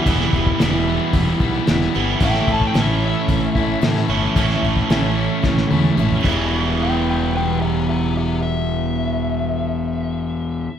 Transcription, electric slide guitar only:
X:1
M:4/4
L:1/16
Q:1/4=111
K:Em
V:1 name="Electric slide guitar"
z16 | g2 a g e2 e8- e2- | e2 z12 z2 | z2 [Bg]2 [Bg]2 [Bg]2 [Ge]2 [Ge]2 [Ge]2 e2- |
e16 |]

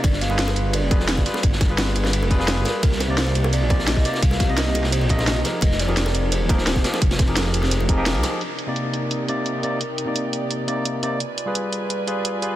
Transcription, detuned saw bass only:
X:1
M:4/4
L:1/16
Q:1/4=172
K:Cm
V:1 name="Detuned saw bass" clef=bass
G,,,3 G,,,3 G,,,3 F,,,4 G,,, z2 | G,,,3 G,,,3 G,,,3 F,,,4 G,,, z2 | C,,3 C,,3 C,,3 B,,,4 C,, z2 | C,,3 C,,3 C,,3 B,,,4 C,, z2 |
F,,,3 F,,,3 F,,,3 E,,,4 F,,, z2 | F,,,3 F,,,3 F,,,3 F,,,4 C,, z2 | z16 | z16 |
z16 |]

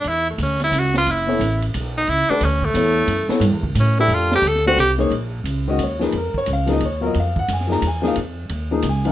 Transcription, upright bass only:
X:1
M:3/4
L:1/8
Q:"Swing" 1/4=177
K:F#phr
V:1 name="Upright bass" clef=bass
E,,2 D,,2 C,,2 | F,,,2 A,,,2 B,,,2 | C,, z D,,2 E,,2 | F,, z (3G,, E,, C,, A,,2 |
=F,,2 D,,2 =C,,2 | [K:Bbphr] B,,,2 D,,2 E,,2 | F,, z D,,2 E,,2 | F,,2 G,,2 =E,,2 |
F,,2 E,,2 D,,2 |]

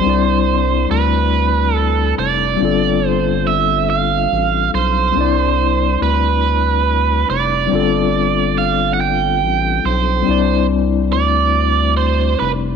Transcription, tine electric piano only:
X:1
M:6/8
L:1/8
Q:3/8=47
K:C
V:1 name="Tine electric piano"
[G,CDEd]6 | [G,CDFA]6 | [G,CDEd]6 | [G,CDFA]6 |
[G,CDEd]6 |]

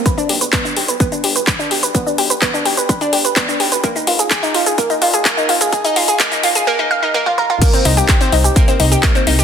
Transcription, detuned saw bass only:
X:1
M:4/4
L:1/8
Q:1/4=127
K:Gphr
V:1 name="Detuned saw bass" clef=bass
z =B,,, z B,,, z G,,, z B,,, | z =B,,, z B,,, z G,,, z B,,, | z B,,, z B,,, z B,, z B,,, | z B,,, z B,,, z4 |
z C,, z C,, z C,, z C,, |]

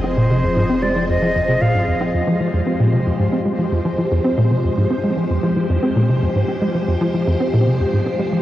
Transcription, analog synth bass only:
X:1
M:4/4
L:1/16
Q:1/4=114
K:Fm
V:1 name="Analog synth bass" clef=bass
C B,, C, F,, A,, C A, F, F,, F, F,, C, B,, A,, F,, C | F,, F, F, F,, C B,, C, F,, A,, C A, F, F,, F, F, F,, | C B,, C, F,, A,, C A, F, F,, F, F, F,, C B,, C, F,, | A,, C A, F, F,, F, F, F,, C B,, C, F,, A,, C A, F, |]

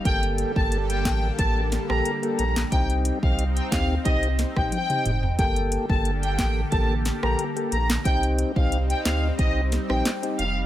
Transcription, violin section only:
X:1
M:4/4
L:1/16
Q:1/4=90
K:Gm
V:1 name="Violin section"
g z2 a z g g z a z2 b z2 b z | g z2 f z g f z e z2 g g3 z | g z2 a z g g z a z2 b z2 b z | g z2 f z g f z e z2 g z2 f z |]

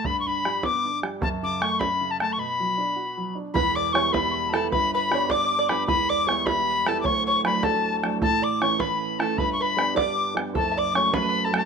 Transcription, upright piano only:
X:1
M:6/8
L:1/8
Q:3/8=103
K:Edor
V:1 name="Upright piano"
G,, D, G, B, D, G, | F,, C, A, C C, A, | B,, F, D F F, D | [E,,,E,,]2 [G,B,E] [G,B,E]2 [G,B,E] |
[G,,,G,,]2 [G,B,D] [G,B,D]2 [G,B,D] | [E,,,E,,]2 [G,B,E] [G,B,E]2 [G,B,E] | [D,,,D,,]2 [F,A,D] [F,A,D]2 [F,A,D] | [A,,,A,,]2 [E,A,C] [E,A,C]2 [E,A,C] |
[G,,,G,,]2 [G,B,D] [G,B,D]2 [G,B,D] | [F,,,F,,]2 [F,A,C] [F,A,C]2 [F,A,C] |]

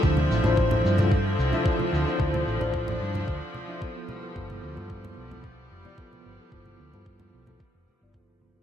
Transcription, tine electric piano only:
X:1
M:4/4
L:1/16
Q:1/4=111
K:Gmix
V:1 name="Tine electric piano"
[F,DEc]3 [F,DEc]4 [F,DEc] z3 [F,DEe] [F,DEc]3 [F,DEc] | [F,DEc]3 [F,DEc]4 [F,DEc] z3 [F,DEe] [F,B,EA]3 [F,B,EA] | [F,B,EA]3 [F,B,EA]4 [F,B,EA] z3 [F,B,Ed] [F,B,EA]3 [F,B,EA] | [F,B,EA]3 [F,B,EA]4 [F,B,EA] z3 [F,B,Ed] [F,B,EA]3 [F,B,EA] |]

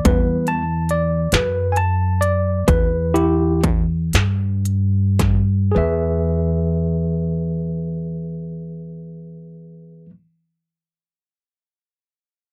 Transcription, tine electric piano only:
X:1
M:12/8
L:1/8
Q:3/8=35
K:Clyd
V:1 name="Tine electric piano"
[E,G,B,B] a d B [^ga] d B [E=G] z4 | [^GBe]12 |]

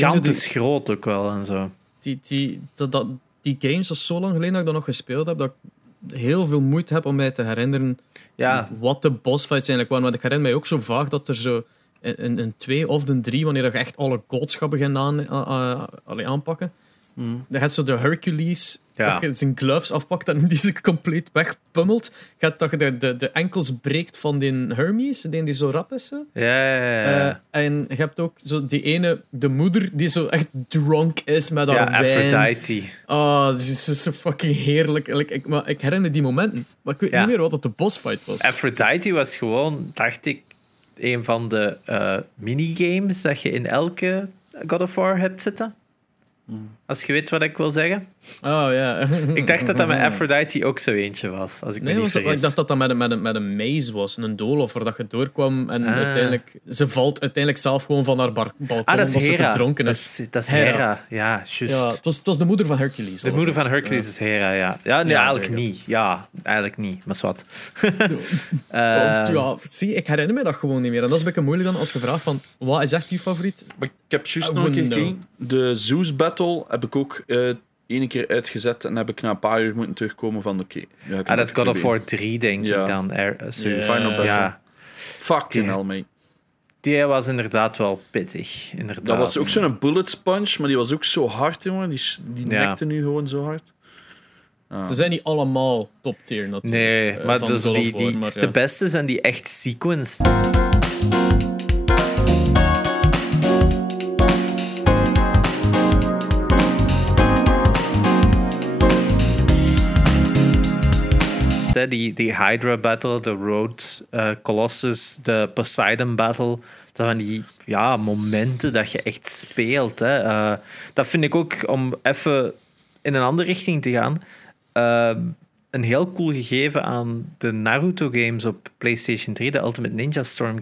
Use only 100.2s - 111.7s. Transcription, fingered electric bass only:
X:1
M:4/4
L:1/16
Q:"Swing 16ths" 1/4=104
K:Abmix
V:1 name="Fingered electric bass" clef=bass
A,,, z2 A,, z A,, z A,,, z4 z A,,, E,, D,, | E,, z2 E, z E, z E,, z8 | A,,, z2 A,, z A,, z A,,, z4 z A,,, F,,, G,,, | A,,, z2 A,, z A,, z A,, z4 z A,,, B,,, C,, |
D,,2 z E,, D,, z D, z2 D,, z D,, z C,, z C,, |]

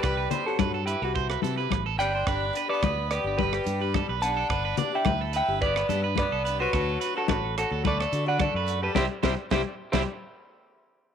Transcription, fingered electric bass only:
X:1
M:4/4
L:1/16
Q:1/4=108
K:G
V:1 name="Fingered electric bass" clef=bass
C,,2 z2 G,,3 C,,3 C,2 A,,,2 G,,,2 | G,,,2 z2 D,,3 G,,,3 G,,3 B,,,3 | G,,,2 z2 D,,3 G,,,3 G,,3 C,,3 | D,,2 z2 A,,,3 D,,3 D,3 F,,3 |
C,, z C,, z C,, z2 C,, z8 |]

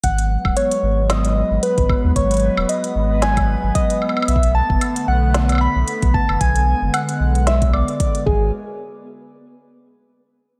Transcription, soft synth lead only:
X:1
M:4/4
L:1/8
Q:"Swing 16ths" 1/4=113
K:Blyd
V:1 name="Soft synth lead"
f2 c2 d2 B2 | c2 d2 g2 d2 | =e =a2 f2 b2 a | g2 f2 =e =d2 G |
z8 |]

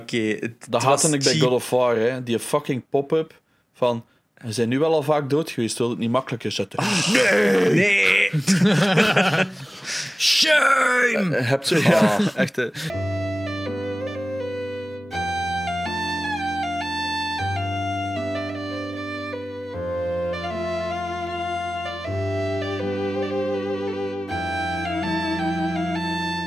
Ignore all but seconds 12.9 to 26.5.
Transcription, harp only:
X:1
M:3/4
L:1/8
Q:1/4=80
K:Gmix
V:1 name="Harp"
G,,2 [A,B,G]4 | F,,2 [A,DF]4 | G,,2 [B,DG]4 | F,,2 [A,CF]4 |
G,,2 [G,B,D]4 | F,,2 [F,G,A,]4 |]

